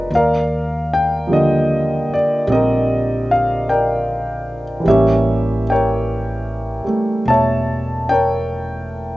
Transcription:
0.00 0.11 F3 soft
0.00 0.11 G#3 soft
0.00 0.11 A#3 soft
0.00 0.11 B3 soft
0.00 0.12 D4 soft
0.00 0.12 F4 soft
0.00 0.12 A#4 medium
0.00 0.12 B4 medium
0.00 0.13 D5 medium
0.00 0.13 D#5 soft
0.10 2.05 D#2 medium
0.15 2.46 A#4 medium
0.15 2.12 D5 medium
0.15 0.89 F5 medium
0.93 1.32 G5 medium
1.27 4.84 F3 soft
1.27 2.45 G3 soft
1.27 4.86 A#3 soft
1.32 4.86 D3 soft
1.32 2.13 D#5 medium
2.09 muted upright bass stroke soft
2.14 2.51 D5 medium
2.47 4.81 A#1 medium
2.47 4.82 G3 soft
2.47 4.86 C4 soft
2.52 4.84 G4 soft
2.52 3.68 A#4 soft
2.52 3.32 D#5 medium
3.31 3.65 F5 medium
3.69 4.83 A#4 soft
3.69 4.83 D5 soft
3.69 4.63 G5 medium
4.80 9.16 E3 soft
4.80 6.83 G3 soft
4.85 6.82 A1 medium
4.85 9.16 A#3 soft
4.85 7.23 G4 soft
4.85 5.63 E5 medium
4.90 9.16 C#4 soft
4.90 5.70 C#5 soft
5.70 8.05 A#4 soft
5.70 7.29 C#5 soft
5.70 6.84 G5 medium
6.84 9.16 G3 soft
6.84 9.16 A3 soft
6.84 muted upright bass stroke soft
7.25 9.16 E1 medium
7.25 8.10 A5 medium
7.30 8.10 C#5 soft
7.30 9.16 E5 soft
8.09 9.16 A#4 soft
8.09 9.16 C#5 soft
8.09 9.16 G5 medium

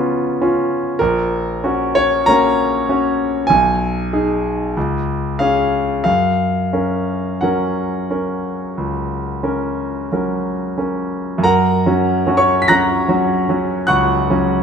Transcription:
0.00 1.02 C#3 soft
0.00 0.37 B3 soft
0.00 0.41 C#4 soft
0.00 0.42 F4 soft
0.00 0.39 C#5 medium
0.41 0.96 C#4 soft
0.41 0.96 F4 soft
0.99 1.62 A#1 medium
0.99 1.96 A#4 medium
1.64 2.24 C#4 soft
1.64 2.24 F#4 soft
1.95 2.27 C#5 medium
2.26 2.85 A#3 soft
2.26 2.85 C#4 soft
2.26 2.85 F#4 soft
2.26 3.48 A#5 loud
2.89 3.46 C#4 soft
2.89 3.46 F#4 soft
3.47 4.10 B1 medium
3.47 5.39 G#5 medium
4.13 4.72 D#4 soft
4.13 4.72 G#4 soft
4.77 5.39 C#2 medium
5.39 6.02 C#4 soft
5.39 6.02 G#4 soft
5.39 6.02 F5 medium
6.04 6.71 F#2 soft
6.04 7.41 F5 medium
6.73 7.38 C#4 soft
6.73 7.38 A#4 soft
7.41 8.06 F#3 soft
7.41 8.06 C#4 soft
7.41 8.07 A#4 soft
7.41 10.11 F#5 medium
8.10 8.74 C#4 soft
8.10 8.74 A#4 soft
8.77 9.42 C#2 soft
9.43 10.07 C#4 soft
9.43 10.07 A#4 soft
10.12 10.75 F#3 soft
10.12 10.76 C#4 soft
10.12 10.76 A#4 soft
10.78 11.40 C#4 soft
10.78 11.40 A#4 soft
11.38 11.82 F#2 medium
11.44 12.34 A#4 medium
11.44 12.34 F#5 medium
11.44 12.38 A#5 medium
11.86 12.24 F#3 soft
11.86 12.24 C#4 soft
11.86 12.24 F#4 soft
12.27 12.64 F#3 soft
12.27 12.65 C#4 soft
12.27 12.65 F#4 soft
12.37 12.60 C#5 medium
12.37 12.62 C#6 medium
12.62 12.69 B6 medium
12.68 13.06 F#3 soft
12.68 13.06 C#4 soft
12.68 13.06 F#4 soft
12.68 13.86 A#5 medium
12.68 13.85 F#6 medium
12.68 13.90 A#6 medium
13.09 13.45 F#3 soft
13.09 13.46 C#4 soft
13.09 13.46 F#4 soft
13.49 13.86 F#3 soft
13.49 13.86 C#4 soft
13.49 13.86 F#4 soft
13.87 14.28 C#2 medium
13.87 14.63 F#5 medium
13.87 14.63 C#6 medium
13.87 14.63 F#6 medium
14.30 14.63 F#3 soft
14.30 14.63 C#4 soft
14.30 14.63 F#4 soft

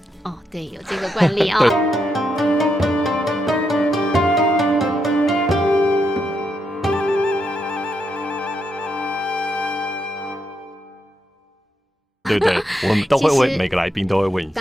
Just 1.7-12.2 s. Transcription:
1.70 6.83 G2 medium
1.70 6.83 D3 medium
1.70 1.92 D#4 medium
1.70 1.90 D#5 medium
1.90 2.15 D4 medium
1.90 2.13 D5 medium
1.90 1.94 D#5 medium
2.15 2.37 C4 medium
2.35 2.60 D4 medium
2.35 2.77 D5 medium
2.58 2.66 D#4 medium
2.58 frame drum soft
2.80 3.02 D4 loud
2.80 3.22 D5 medium
2.80 frame drum medium
3.03 3.25 C4 medium
3.03 frame drum soft
3.26 3.47 D4 loud
3.26 3.46 D5 medium
3.47 3.69 D#4 medium
3.47 3.69 D#5 medium
3.47 frame drum medium
3.70 3.93 D4 medium
3.70 3.91 D5 medium
3.92 4.15 G4 loud
3.92 4.16 G5 medium
3.92 frame drum soft
4.14 4.36 F4 loud
4.14 4.62 F5 loud
4.14 frame drum loud
4.37 4.59 D#4 medium
4.37 frame drum soft
4.59 4.80 D4 medium
4.59 4.81 D5 medium
4.81 5.04 C4 medium
4.81 4.88 C5 medium
4.81 frame drum medium
5.05 5.27 D4 medium
5.05 5.29 D5 medium
5.27 5.51 F4 medium
5.27 5.49 F5 medium
5.27 frame drum soft
5.49 6.58 G4 loud
5.49 6.57 G5 medium
5.49 frame drum medium
6.16 frame drum medium
6.83 10.32 G2 medium
6.83 10.32 D3 medium
6.83 10.73 G4 medium
6.83 6.94 G5 medium
6.83 frame drum medium
6.93 7.02 A5 medium
7.00 7.10 G5 medium
7.08 7.17 A5 medium
7.16 7.26 G5 medium
7.24 7.33 A5 medium
7.32 7.42 G5 medium
7.41 7.49 A5 medium
7.47 7.57 G5 medium
7.56 7.64 A5 medium
7.62 7.71 G5 medium
7.70 7.78 A5 medium
7.77 7.86 G5 medium
7.84 7.94 A5 medium
7.93 8.02 G5 medium
8.00 8.10 A5 medium
8.08 8.17 G5 medium
8.16 8.26 A5 medium
8.24 8.32 G5 medium
8.30 8.40 A5 medium
8.39 8.48 G5 medium
8.47 8.56 A5 medium
8.54 8.63 G5 medium
8.61 8.73 A5 medium
8.71 8.80 G5 medium
8.79 8.88 A5 medium
8.86 10.33 G5 loud

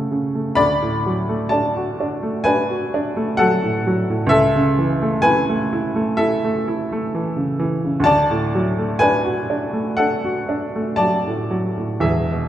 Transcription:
0.00 0.56 F#1 medium
0.00 0.57 F#2 medium
0.00 0.11 C#3 medium
0.00 0.35 A3 medium
0.00 0.63 C#4 medium
0.00 0.62 A4 medium
0.00 0.12 F#5 medium
0.11 0.50 C#3 medium
0.35 0.59 A3 medium
0.55 4.28 D2 medium
0.55 1.48 D5 loud
0.55 1.51 B5 loud
0.82 1.20 A2 medium
1.06 1.44 F#3 medium
1.29 1.68 A3 medium
1.49 1.91 D4 medium
1.49 2.43 D5 medium
1.49 2.47 A5 loud
1.77 2.16 F#4 medium
2.00 2.39 D4 medium
2.23 2.61 A3 medium
2.44 2.85 D4 medium
2.44 3.35 B4 medium
2.44 3.38 G#5 loud
2.70 3.08 F#4 medium
2.94 3.31 D4 medium
3.17 3.54 A3 medium
3.37 3.77 F#3 medium
3.37 4.28 A4 medium
3.37 4.31 F#5 loud
3.64 4.00 A2 medium
3.87 4.24 F#3 medium
4.10 4.33 A2 medium
4.26 7.99 C#2 medium
4.26 5.19 A4 medium
4.26 5.23 E5 loud
4.56 4.92 C#3 medium
4.78 5.15 E3 medium
5.02 5.39 A3 medium
5.22 5.62 E4 medium
5.22 6.15 B4 medium
5.22 6.18 G#5 loud
5.49 5.87 A3 medium
5.73 6.11 E4 medium
5.96 6.34 A3 medium
6.17 6.57 E4 medium
6.17 7.55 A4 medium
6.17 7.58 E5 loud
6.45 6.81 A3 medium
6.68 7.04 E4 medium
6.92 7.28 A3 medium
7.15 7.51 E3 medium
7.37 7.74 C#3 medium
7.60 7.97 E3 medium
7.85 8.07 C#3 medium
8.00 11.97 D2 medium
8.04 8.97 D5 loud
8.04 9.00 A5 loud
8.31 8.68 A2 medium
8.55 8.92 F#3 medium
8.79 9.16 A3 medium
8.99 9.40 D4 medium
8.99 9.94 B4 medium
8.99 9.97 G#5 loud
9.25 9.64 F#4 medium
9.50 9.89 D4 medium
9.73 10.13 A3 medium
9.97 10.39 D4 medium
9.97 10.95 A4 medium
9.97 10.98 F#5 loud
10.25 10.64 F#4 medium
10.49 10.89 D4 medium
10.76 11.15 A3 medium
10.96 11.40 F#3 medium
10.96 11.99 D5 medium
10.96 12.03 A5 loud
11.27 11.68 A2 medium
11.51 11.93 F#3 medium
11.78 12.04 A2 medium
12.00 12.48 E1 medium
12.00 12.48 E2 medium
12.00 12.48 G#4 medium
12.00 12.48 E5 loud
12.32 12.48 B2 medium

